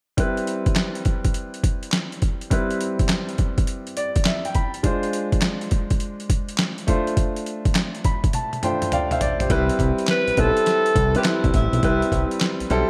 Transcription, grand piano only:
0.17 G3 C4 E4 B4
2.50 G3 C4 E4 B4
3.97 D5
4.27 E5
4.45 G5
4.55 B5
4.83 G#3 D4 F4 C5
6.87 A3 D4 F4 C5
8.05 B5
8.34 A5
8.63 A3 D4 F4 C5 G5
8.93 D5 F5 G5
9.12 C5 E5 F5
9.21 D5
9.41 G4 C5
9.50 G3 C4 E4 B4
10.37 G3 C4 E4 B4
11.15 G3 C4 E4 B4
11.83 G3 C4 E4 B4
12.70 G3 C4 E4 A4

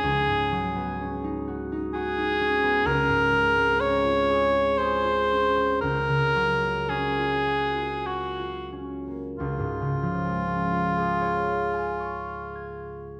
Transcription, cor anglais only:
Already playing: G#4
1.94 G#4
2.86 A#4
3.81 C#5
4.78 C5
5.81 A#4
6.89 G#4
8.07 F#4
9.38 F4

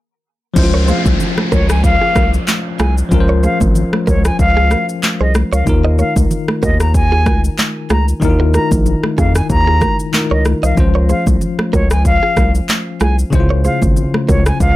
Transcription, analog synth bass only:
0.56 C#2
1.06 C2
1.52 C#2
2.16 C2
2.80 C2
3.11 C#2
3.61 G#1
4.08 C#2
4.39 C#2
5.21 C2
5.53 C#2
5.67 D#2
6.16 C#2
6.63 D#2
7.27 C#2
7.90 C#2
8.22 D#2
8.72 A#1
9.18 F2
9.50 D#2
10.31 C#2
10.63 C2
10.77 C#2
11.27 C2
11.73 C#2
12.37 C2
13.01 C2
13.33 C#2
13.82 G#1
14.29 C#2
14.60 C#2

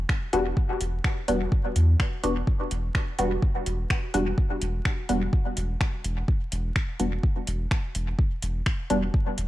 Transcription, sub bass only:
0.33 E1
0.81 E1
1.28 E1
1.76 E2
2.23 E1
2.71 E1
3.19 E1
3.66 E1
4.14 E1
4.62 E1
5.09 E1
5.57 E1
6.04 E1
6.52 E1
7.00 E1
7.47 E1
7.95 E1
8.43 E1
8.90 E1
9.38 E1

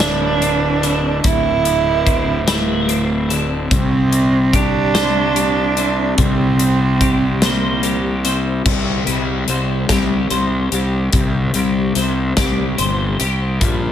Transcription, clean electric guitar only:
Already playing: D2 C4
0.00 E4
0.41 C4
0.82 D3
1.23 D2
2.06 C4
2.47 E4
2.88 C4
3.29 D3
3.70 C3
4.53 G4
4.94 C5
5.36 G4
5.77 C4
6.18 C3
7.01 G4
7.42 C5
7.83 G4
8.25 C4
8.65 C3
9.06 G3
9.48 C4
9.89 G4
10.30 C5
10.72 G4
11.13 C3
11.55 G3
11.96 C4
12.37 G4
12.78 C5
13.20 G4
13.61 G2

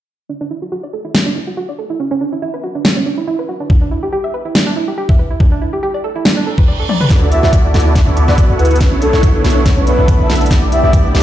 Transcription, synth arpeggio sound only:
0.29 D4
0.41 D4
0.51 E4
0.62 F#4
0.72 F#4
0.83 D5
0.93 A4
1.05 E4
1.15 D4
1.26 D4
1.36 E4
1.47 F#4
1.57 F#4
1.69 D5
1.79 A4
1.90 E4
2.00 C#4
2.11 C#4
2.21 D4
2.32 E4
2.42 E4
2.54 B4
2.63 F#4
2.75 D4
2.85 C#4
2.96 C#4
3.06 D4
3.18 E4
3.28 E4
3.39 B4
3.49 F#4
3.60 D4
3.70 D4
3.81 D4
3.91 E4
4.03 G4
4.13 G4
4.24 E5
4.34 B4
4.45 E4
4.55 D4
4.67 D4
4.76 E4
4.88 G4
4.98 G4
5.09 E5
5.19 B4
5.30 E4
5.40 D4
5.52 D4
5.61 E4
5.73 G4
5.83 G4
5.94 D5
6.04 A4
6.15 E4
6.25 D4
6.37 D4
6.47 A4
6.58 B4
6.68 D5
6.79 A4
6.89 D5
7.01 B4
7.10 D4
7.22 D4
7.32 E4
7.43 F#4
7.53 F#4
7.64 D5
7.74 A4
7.86 E4
7.96 D4
8.07 D4
8.17 E4
8.28 F#4
8.38 F#4
8.50 D5
8.59 A4
8.71 E4
8.81 C#4
8.92 C#4
9.02 D4
9.13 E4
9.23 E4
9.34 B4
9.44 F#4
9.56 D4
9.66 C#4
9.77 C#4
9.87 D4
9.98 E4
10.08 E4
10.20 B4
10.29 F#4
10.41 D4
10.51 D4
10.62 D4
10.72 E4
10.84 G4
10.93 G4
11.05 E5
11.15 B4

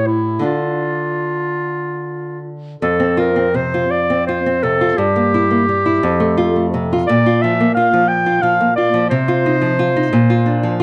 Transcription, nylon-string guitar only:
Already playing: A2 E4 G4
0.39 D3 D4 F4
2.82 F2
3.00 C4
3.17 F4
3.36 C4
3.54 C3
3.74 F4
4.10 C4
4.28 F4
4.46 C4
4.63 C3
4.81 F4
4.98 G2
5.16 A#3
5.34 E4
5.51 A#3
5.69 G3
5.86 E4
6.03 F2
6.20 A3
6.37 F4
6.56 A3
6.74 C3
6.93 F4
7.09 A#2
7.26 F4
7.44 F3
7.60 A#3
7.77 F4
7.93 F3
8.26 F4
8.43 F3
8.61 A#3
8.78 F4
8.94 F3
9.11 C3
9.28 F4
9.46 D#4
9.62 F3
9.79 F4
9.96 D#4
10.13 A#2
10.30 F4
10.46 D4
10.63 F3

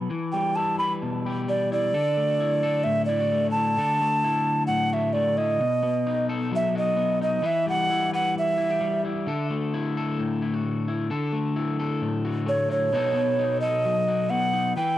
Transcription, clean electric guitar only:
Already playing: A4
0.10 E3, muted clean electric guitar stroke
0.33 G3
0.57 E4
0.80 B4
1.02 B2
1.26 G4
1.48 G3
1.72 E4
1.94 D3 A4
2.17 A3
2.40 E4
2.63 A4
2.85 A2
3.09 E4
3.20 F#4
3.32 A3
3.56 E4
3.77 D3 A4
4.01 A3
4.24 E4
4.68 A2
4.92 F#4
5.14 A3
5.38 E4
5.60 B2, muted clean electric guitar stroke
5.83 B3
6.07 D#4
6.29 A4
6.52 F#3
6.75 F#4
6.97 B3
7.21 D#4
7.42 E3 B4
7.66 G3
7.90 E4
8.13 B4
8.35 muted clean electric guitar stroke
8.58 E4
8.70 G4
8.81 G3
9.05 E4
9.27 D3 A4
9.50 A3
9.74 E4
9.97 A4
10.19 A2
10.42 E4
10.54 F#4
10.65 muted clean electric guitar stroke
10.88 E4
11.10 D3 A4
11.33 A3
11.56 E4
11.79 A4
12.02 A2
12.25 F#4
12.46 A3
12.69 E4
12.93 B2 B3 D#4 F#4 A4
13.14 B3
13.39 D#4
13.63 A4
13.85 F#3
14.08 F#4
14.30 B3
14.53 D#4
14.77 E3 B4

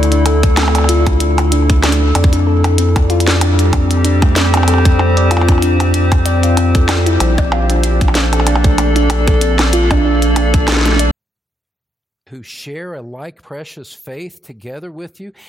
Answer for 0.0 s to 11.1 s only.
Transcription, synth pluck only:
Already playing: D5
0.12 D4
0.26 A4
0.43 A4
0.57 C4
0.75 D5
0.89 F4
1.07 D4
1.20 D4
1.52 D4
1.83 D4
2.01 A3
2.15 D5
2.33 D4
2.47 A4
2.64 A4
2.78 C4
2.96 D5
3.10 F4
3.27 D4
3.41 D4
3.73 D4
4.05 D4
4.22 A3
4.36 D5
4.54 D4
4.68 A4
4.85 A4
4.99 C4
5.17 D5
5.31 F4
5.49 D4
5.62 D4
5.94 D4
6.26 D5
6.43 F4
6.57 C4
6.75 A4
6.89 D5
7.06 E4
7.20 C4
7.38 D5
7.52 F4
7.70 D4
7.84 D4
8.15 D4
8.33 A4
8.47 D4
8.64 A3
8.78 D5
8.96 D4
9.10 A4
9.27 A4
9.41 C4
9.59 D5
9.73 F4
9.91 D4
10.05 D4
10.36 D4
10.54 A4
10.68 D4
10.86 A3
10.99 D5

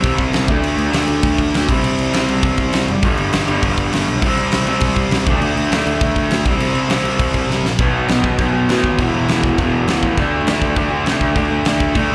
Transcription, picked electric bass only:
0.04 C2
0.18 C2
0.33 C2
0.48 D2
0.62 D2
0.77 D2
0.94 D2
1.08 D2
1.23 D2
1.38 D2
1.54 D2
1.68 C2
1.84 C2
1.99 C2
2.14 C2
2.28 C2
2.43 C2
2.58 C2
2.73 C2
2.88 F#1
3.03 G1
3.18 G1
3.33 G1
3.47 G1
3.63 G1
3.78 G1
3.93 G1
4.08 B1
4.22 C2
4.38 C2
4.52 C2
4.66 C2
4.82 C2
4.96 C2
5.11 C2
5.26 D2
5.41 D2
5.56 D2
5.71 D2
5.86 D2
6.01 D2
6.16 D2
6.30 D2
6.46 C2
6.60 C2
6.74 C2
6.89 C2
7.03 C2
7.19 C2
7.34 C2
7.49 C2
7.63 A#1
7.79 B1
8.09 B1
8.24 B1
8.38 B1
8.54 B1
8.69 A2
8.83 D#2
8.99 E1
9.14 E1
9.28 E1
9.58 E1
9.72 E1
9.87 D2
10.03 A1
10.18 D2
10.47 D2
10.62 D2
10.76 D2
10.91 D2
11.07 C3
11.21 D2
11.36 D2
11.51 D2
11.65 D2
11.95 D2
12.11 D2

